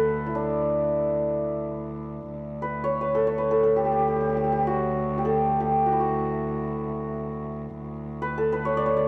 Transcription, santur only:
0.00 2.83 A4 medium
0.00 2.41 B4 medium
0.26 3.74 E4 medium
0.35 2.90 D4 medium
2.62 3.01 B4 medium
2.84 3.27 C#5 medium
3.01 3.38 B4 medium
3.15 3.51 A4 medium
3.27 5.82 C#5 medium
3.38 6.11 B4 medium
3.51 3.63 A4 medium
3.63 5.24 A4 medium
3.76 3.85 G4 medium
3.85 3.92 G4 medium
3.92 3.99 G4 medium
4.00 4.07 G4 soft
4.08 4.15 G4 medium
4.16 4.20 G4 soft
4.21 4.29 G4 soft
4.29 4.36 G4 soft
4.37 4.44 G4 medium
4.44 4.52 G4 soft
4.52 4.73 G4 medium
4.67 5.24 F#4 medium
5.18 5.60 G4 medium
5.25 8.17 A4 medium
5.60 5.92 G4 medium
5.86 6.00 F#4 medium
5.92 9.07 E4 medium
6.00 9.07 F#4 medium
8.22 8.52 B4 medium
8.38 9.07 A4 medium
8.52 9.07 B4 medium
8.65 8.83 C#5 medium
8.77 8.92 D5 medium
8.86 9.03 C#5 medium
8.97 9.07 D5 medium

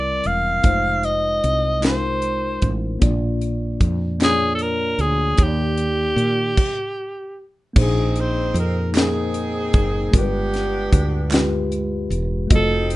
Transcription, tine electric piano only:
0.00 0.60 C3 soft
0.00 0.33 G3 medium
0.00 0.34 C4 medium
0.00 0.35 E4 medium
0.00 0.39 A#4 medium
0.63 1.52 G#3 medium
0.63 1.53 D#4 medium
0.63 1.53 F4 medium
0.63 1.54 C5 medium
1.80 2.71 G#3 medium
1.80 2.71 D#4 medium
1.80 2.72 F4 medium
1.84 1.90 A#4 soft
1.91 2.76 C5 medium
2.99 4.16 A#2 medium
2.99 3.89 A#3 medium
2.99 3.90 D4 medium
2.99 3.91 F4 medium
2.99 3.91 D5 medium
4.19 5.09 A#3 medium
4.19 5.09 D4 medium
4.19 5.10 F4 medium
4.23 4.28 C#5 medium
4.30 5.14 D5 medium
5.37 6.53 D#3 medium
5.37 6.27 A#3 medium
5.37 6.28 D#4 medium
5.37 6.28 G4 medium
5.37 5.46 C#5 medium
5.47 6.32 D5 medium
7.74 8.91 A#2 soft
7.74 8.64 A#3 medium
7.74 8.65 D#4 medium
7.74 8.66 G#4 medium
7.78 8.66 C5 medium
8.92 9.83 A#3 medium
8.92 9.83 D#4 medium
8.92 9.84 G#4 medium
8.96 9.85 A#4 medium
10.11 11.28 G2 soft
10.11 11.01 G#3 medium
10.11 11.02 F4 medium
10.11 11.03 G4 medium
10.11 10.21 A#4 medium
10.21 11.06 B4 medium
11.31 12.21 G#3 medium
11.31 12.21 F4 medium
11.31 12.22 G4 medium
11.31 12.22 B4 medium
12.47 12.95 A3 medium
12.47 12.95 F4 medium
12.47 12.95 F#4 medium
12.52 12.95 D#5 medium

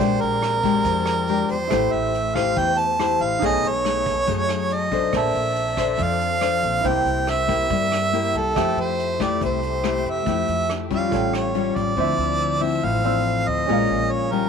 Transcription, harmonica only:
0.00 0.22 C5 medium
0.21 1.52 A#4 loud
1.51 1.94 C5 medium
1.93 2.36 E5 medium
2.35 2.60 F5 medium
2.58 2.79 G5 loud
2.78 3.24 A5 medium
3.22 3.47 F5 medium
3.45 3.70 D#5 medium
3.68 4.75 C#5 loud
4.74 5.15 D#5 medium
5.17 6.04 E5 medium
6.03 6.89 F5 medium
6.87 7.31 G5 medium
7.29 8.39 E5 medium
8.38 8.81 A4 medium
8.80 9.24 C5 medium
9.22 9.42 D5 medium
9.45 10.11 C5 medium
10.10 10.78 E5 medium
10.95 11.32 F5 medium
11.36 11.77 C#5 medium
11.76 12.64 D5 medium
12.62 12.86 E5 medium
12.85 13.49 F5 medium
13.48 14.13 D#5 medium
14.12 14.33 C#5 medium
14.32 14.48 A#4 medium

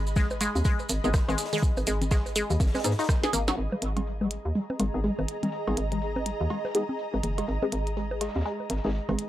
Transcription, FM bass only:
0.00 0.48 G#1 loud
0.55 0.62 D#2 medium
0.89 1.00 G#1 loud
1.04 1.19 G#1 loud
1.28 1.35 G#1 loud
1.77 1.84 G#1 medium
1.87 2.43 G#1 loud
2.50 2.57 D#2 medium
2.60 2.70 G#1 loud
2.84 2.95 G#2 loud
3.33 3.52 G#1 medium
3.58 3.68 G#1 medium
3.82 4.38 G#1 medium
4.45 4.52 D#2 medium
4.80 4.90 G#1 medium
4.94 5.10 G#1 medium
5.19 5.25 G#1 medium
5.68 5.74 G#1 medium
5.77 6.33 G#1 medium
6.41 6.47 D#2 medium
7.14 7.21 G#1 medium
7.24 7.42 F#1 medium
7.48 7.58 G#1 medium
7.72 8.29 G#1 medium
8.36 8.43 D#2 medium
8.70 8.80 G#1 loud
8.85 9.00 G#1 loud
9.09 9.16 G#1 medium

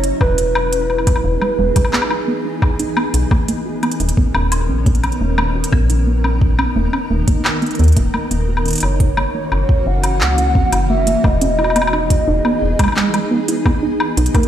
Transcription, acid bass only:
0.04 0.13 C#4 loud
0.21 0.26 F#4 medium
0.38 0.44 C#4 medium
0.55 0.74 D#4 medium
0.90 1.04 D#4 medium
1.07 1.16 B3 medium
1.24 1.38 D#4 medium
1.42 1.51 G#3 medium
1.59 1.73 G#3 medium
1.76 1.81 G#3 medium
1.93 2.02 B3 loud
2.11 2.16 E4 medium
2.28 2.33 B3 medium
2.45 2.64 D#4 medium
2.62 2.71 E4 medium
2.79 2.93 D#4 loud
2.97 3.06 B3 medium
3.14 3.28 D#4 medium
3.31 3.40 A#3 medium
3.48 3.62 A#3 medium
3.66 3.71 F#4 medium
3.83 3.92 B3 loud
4.00 4.06 D#4 medium
4.17 4.23 B3 medium
4.34 4.53 C#4 medium
4.52 4.61 D#4 medium
4.69 4.83 C#4 loud
4.86 4.95 A#3 medium
5.04 5.17 C#4 medium
5.21 5.30 A#3 medium
5.38 5.52 A#3 medium
5.55 5.61 F#4 medium
5.72 5.82 B3 medium
5.90 5.95 D#4 medium
6.07 6.12 B3 medium
6.24 6.43 C#4 medium
6.41 6.51 D#4 medium
6.59 6.72 C#4 loud
6.76 6.85 A#3 medium
6.93 7.07 C#4 medium
7.10 7.20 A#3 medium
7.28 7.41 A#3 medium
7.45 7.50 F#4 medium
7.62 7.71 B3 loud
7.79 7.93 B3 medium
7.97 8.10 A#3 loud
8.14 8.28 A#3 medium
8.31 8.40 B3 loud
8.48 8.62 F#4 loud
8.66 8.84 C#4 medium
9.00 9.09 A#3 medium
9.17 9.31 A#3 medium
9.34 9.40 A#3 medium
9.52 9.61 C#4 loud
9.69 9.74 F#4 medium
9.86 9.92 C#4 medium
10.03 10.22 E4 medium
10.21 10.30 F#4 medium
10.38 10.52 E4 loud
10.55 10.74 C4 medium
10.90 10.99 A#3 medium
11.07 11.21 A#3 medium
11.24 11.30 A#3 medium
11.41 11.51 C#4 loud
11.58 11.64 E4 medium
11.76 11.81 B3 medium
11.93 12.12 D#4 medium
12.10 12.20 E4 medium
12.27 12.41 D#4 loud
12.45 12.63 B3 medium
12.62 12.71 E4 loud
12.79 12.89 G#3 medium
12.96 13.10 G#3 medium
13.14 13.19 G#3 medium
13.31 13.40 B3 loud
13.48 13.54 E4 medium
13.65 13.71 B3 medium
13.83 14.02 D#4 medium
14.00 14.09 E4 medium
14.17 14.31 D#4 loud
14.34 14.47 A#3 medium

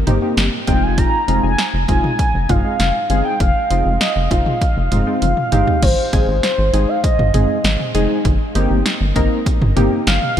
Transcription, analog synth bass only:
0.07 0.19 G1 loud
0.37 0.50 G1 loud
0.68 1.05 F1 loud
1.28 1.41 F1 loud
1.43 1.56 F1 loud
1.74 1.86 F1 medium
1.88 2.01 F1 loud
2.34 2.47 F1 loud
2.50 2.62 F1 loud
2.80 2.92 F1 loud
3.10 3.22 G1 medium
3.40 3.53 F1 loud
3.71 3.83 F1 loud
3.86 3.98 F1 loud
4.16 4.29 F1 loud
4.31 4.43 F1 loud
4.77 4.89 F1 loud
4.92 5.04 F1 loud
5.22 5.35 F1 loud
5.52 5.65 G1 medium
5.82 5.95 G#1 loud
6.13 6.26 G#1 medium
6.28 6.41 G#1 medium
6.58 6.71 G#1 loud
6.73 6.86 G#1 loud
7.19 7.31 G#1 loud
7.34 7.47 G#1 loud
7.64 7.77 G#1 loud
7.95 8.07 F1 medium
8.25 8.38 G1 loud
8.55 8.68 G1 loud
8.70 8.83 G1 medium
9.01 9.13 G1 loud
9.16 9.28 G1 loud
9.62 9.74 G1 loud
9.77 9.89 G1 loud
10.07 10.19 G1 loud

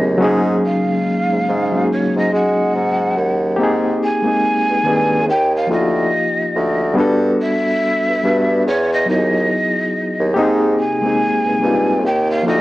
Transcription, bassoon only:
0.00 0.19 D#2 medium
0.21 0.61 G#2 loud
1.32 1.38 G#2 soft
1.48 1.88 G#2 medium
2.16 2.32 G#2 medium
2.32 2.72 G#3 medium
2.75 3.15 G#2 medium
3.17 3.57 D#2 medium
3.59 3.99 G#2 medium
4.69 4.76 G2 soft
4.86 5.30 G2 medium
5.28 5.68 D#2 loud
5.70 6.10 D2 loud
6.55 6.95 D2 medium
6.97 7.37 G2 loud
8.08 8.14 G2 soft
8.24 8.64 G2 medium
8.66 9.06 E2 loud
9.09 9.49 D#2 medium
10.19 10.35 D#2 loud
10.36 10.76 G#2 loud
11.46 11.52 G2 soft
11.63 12.06 G2 medium
12.05 12.45 D#2 loud
12.47 12.61 D2 loud

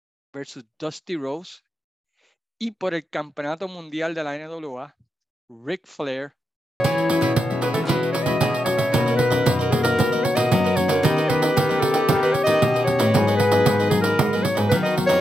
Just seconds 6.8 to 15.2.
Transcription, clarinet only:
6.80 7.57 C#5 medium
7.62 7.68 B4 medium
7.74 7.80 A4 medium
7.88 8.12 B4 medium
8.13 8.24 C#5 medium
8.23 8.64 D#5 medium
8.64 9.15 C#5 medium
9.16 9.54 B4 medium
9.69 9.82 G#4 medium
9.83 10.25 A#4 loud
10.24 10.37 C#5 medium
10.36 10.78 D#5 loud
10.76 11.06 C#5 medium
11.04 11.30 D#5 medium
11.28 11.81 B4 medium
11.80 12.21 A4 medium
12.22 12.34 B4 medium
12.33 12.43 C#5 medium
12.44 12.83 D#5 loud
12.84 13.35 C#5 loud
13.36 13.87 B4 loud
13.90 13.97 G#4 medium
14.01 14.45 A#4 medium
14.43 14.58 C#5 medium
14.69 14.76 B4 loud
14.83 14.95 D#5 medium
15.07 15.20 C#5 loud

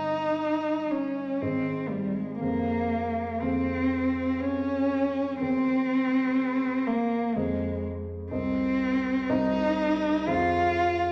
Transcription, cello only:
0.00 0.92 D#4 medium
0.91 1.43 C#4 medium
1.41 1.91 C4 medium
1.90 2.17 G3 medium
2.15 2.39 G#3 soft
2.40 3.43 A#3 medium
3.41 4.42 C4 medium
4.41 5.40 C#4 medium
5.41 6.89 C4 medium
6.87 7.36 A#3 medium
7.35 7.83 G#3 medium
8.31 9.31 C4 medium
9.29 10.29 D#4 medium
10.28 11.12 F4 medium

